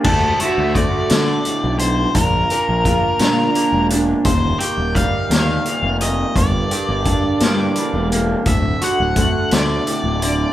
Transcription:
0.04 D2 A3 D4 F#4 A4, kick, crash
0.40 F#4 E5, closed hi-hat
0.58 D2
0.75 A3 D5, kick, closed hi-hat
1.09 D3, snare, closed hi-hat
1.45 A2, closed hi-hat
1.64 B1
1.79 D3 C5, closed hi-hat
2.15 A#1 A#2 A#3 F4 A#4, kick, closed hi-hat
2.50 A#4, closed hi-hat
2.69 A#1
2.85 F4, kick, closed hi-hat
3.19 A#2 D4, snare, closed hi-hat
3.55 A#3, closed hi-hat
3.72 E1
3.90 D4, closed hi-hat
4.25 D#1 D#2 D#4 G4 C5, kick, closed hi-hat
4.59 G4 G5, closed hi-hat
4.78 D#1
4.95 G3 F5, kick, closed hi-hat
5.30 D#2 D#3, snare, closed hi-hat
5.66 A#2, closed hi-hat
5.83 F1
6.01 D#3 D#5, closed hi-hat
6.36 G1 G2 D4 A4 D5, kick, closed hi-hat
6.71 G4, closed hi-hat
6.89 G1
7.05 D4, kick, closed hi-hat
7.40 G2 A#3, snare, closed hi-hat
7.76 G3, closed hi-hat
7.94 E1
8.12 A#3, closed hi-hat
8.46 D1 D2 A3 F#4 E5, kick, closed hi-hat
8.81 F#4 F#5, closed hi-hat
9.00 D1
9.16 A3, kick, closed hi-hat
9.51 D2 D3 D5, snare, closed hi-hat
9.87 A2, closed hi-hat
10.04 D1
10.22 D3 D5, closed hi-hat

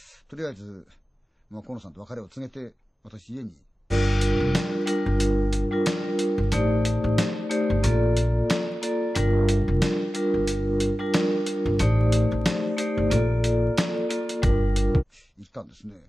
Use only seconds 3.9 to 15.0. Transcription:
Already playing: G3 D4
3.90 G1 F4 A#4
4.21 closed hi-hat
4.40 F1
4.55 snare, closed hi-hat
4.86 G3 D4 F4 A#4, closed hi-hat
5.06 G1
5.20 closed hi-hat
5.53 closed hi-hat
5.71 G3 D4 F4 A#4
5.86 snare, closed hi-hat
6.19 closed hi-hat
6.38 G1
6.52 A1 A3 D#4 G4 C5 D5, closed hi-hat
6.85 closed hi-hat
7.04 A1
7.18 snare, closed hi-hat
7.50 A3 D#4 G4 C5 D5, closed hi-hat
7.70 G1
7.83 A#1 A#3 F4 A4 D5, closed hi-hat
8.17 closed hi-hat
8.50 snare, closed hi-hat
8.82 A#3 F4 A4 D5, closed hi-hat
9.15 G1 G3 D4 F4 A#4, closed hi-hat
9.49 closed hi-hat
9.68 F1
9.82 snare, closed hi-hat
10.14 G3 D4 F4 A#4, closed hi-hat
10.34 G1
10.47 closed hi-hat
10.80 closed hi-hat
10.99 G3 D4 F4 A#4
11.14 snare, closed hi-hat
11.46 closed hi-hat
11.65 G1
11.79 A1 A3 D#4 G4 C5 D5, closed hi-hat
12.12 closed hi-hat
12.32 A1
12.46 snare, closed hi-hat
12.77 A3 D#4 G4 C5 D5, closed hi-hat
12.97 G1
13.10 A#1 A#3 F4 A4 D5, closed hi-hat
13.44 closed hi-hat
13.77 snare, closed hi-hat
14.09 A#3 F4 A4 D5, closed hi-hat
14.29 closed hi-hat
14.42 G1 G3 D4 F4 A#4, kick, closed hi-hat
14.76 closed hi-hat
14.95 F1, kick

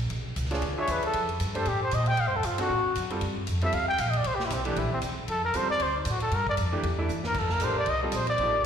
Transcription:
0.10 B1, kick, ride
0.36 C#2, kick, hi-hat pedal, ride
0.45 snare
0.51 D4 F4 G#4 C#5, snare, ride
0.62 D2, kick, ride
0.77 D4 F4 G#4 C#5 E5
0.87 E2 B4, kick, hi-hat pedal, ride
1.03 A4, muted upright bass stroke, ride
1.13 F2, kick, ride
1.29 ride
1.40 G2, kick, hi-hat pedal, ride
1.55 A3 D4 G4 A4 C5, ride
1.65 A2 G4, kick, ride
1.83 C5
1.91 A#2 D#5, kick, hi-hat pedal, ride
2.06 G5, ride
2.17 A2 F5, kick, ride
2.27 G2 C5
2.36 D#2 A4
2.43 G2 F4, kick, hi-hat pedal, ride
2.58 C4 D4 F#4 A4, ride
2.70 A2, kick
2.85 muted upright bass stroke
2.95 F#2, kick, hi-hat pedal, ride
3.10 G3 C4 F4 A4, ride
3.21 G2, kick, ride
3.47 F2, kick, hi-hat pedal, ride
3.61 G3 C4 F4 A4 E5, ride
3.72 D2 F5, kick, ride
3.88 G5, muted upright bass stroke
3.98 A#1 F5, kick, hi-hat pedal, ride
4.10 D#5, ride
4.17 D5
4.24 C2 C5, kick, ride
4.35 G4
4.40 snare
4.45 E4
4.50 B1 C4, kick, hi-hat pedal, ride
4.65 E3 A3 D4 G4, ride
4.76 A#1 E4, kick, ride
4.92 C4, muted upright bass stroke
5.01 C2, kick, hi-hat pedal, ride
5.18 muted upright bass stroke
5.28 F2 A4, kick, ride
5.45 A#4
5.54 D#2 G3 C4 F4 A4 C5, kick, hi-hat pedal, ride
5.70 D5
5.79 D2 C5, kick, ride
5.97 D#4
6.05 A2, kick, hi-hat pedal, ride
6.10 F#4
6.20 A4, ride
6.31 G2 A#4, kick, ride
6.47 D5, kick
6.57 F2, kick, hi-hat pedal, ride
6.72 E3 A3 D4 G4
6.83 E2, kick, ride
6.98 E3 A3 D4 E4
7.09 G2, hi-hat pedal
7.24 A#4, snare
7.34 F2, kick, crash
7.39 A4
7.49 A#4, snare
7.60 A1 A3 D4 G4 A#4, kick, hi-hat pedal, ride
7.64 C5
7.78 D5
7.86 C2 D#5, kick, ride
8.03 G3 C4 F4 G4 A4
8.12 A#1 C5, kick, hi-hat pedal, ride
8.27 D5, ride
8.38 A1 F3 A#3 D#4 G4, kick, ride

